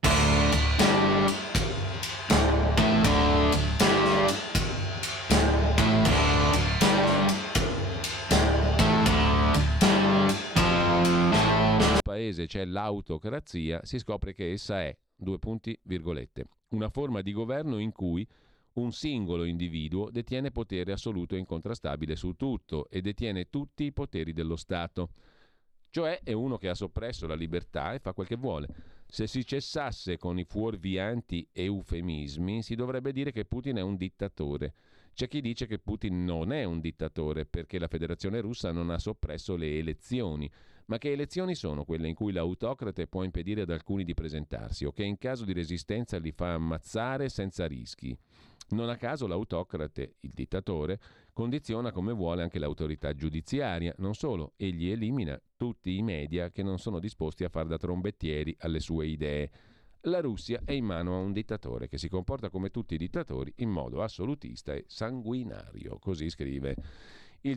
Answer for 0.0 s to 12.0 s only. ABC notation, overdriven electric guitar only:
X:1
M:4/4
L:1/8
Q:"Swing" 1/4=80
K:Clyd
V:1 name="Overdriven electric guitar" clef=bass
[D,,D,] D,, [G,,G,] z3 D,, [A,,A,] | [D,,D,] D,, [G,,G,] z3 D,, [A,,A,] | [D,,D,] D,, [G,,G,] z3 D,, [A,,A,] | [D,,D,] D,, [G,,G,] z [=F,,=F,]2 [A,,A,] [D,,D,] |]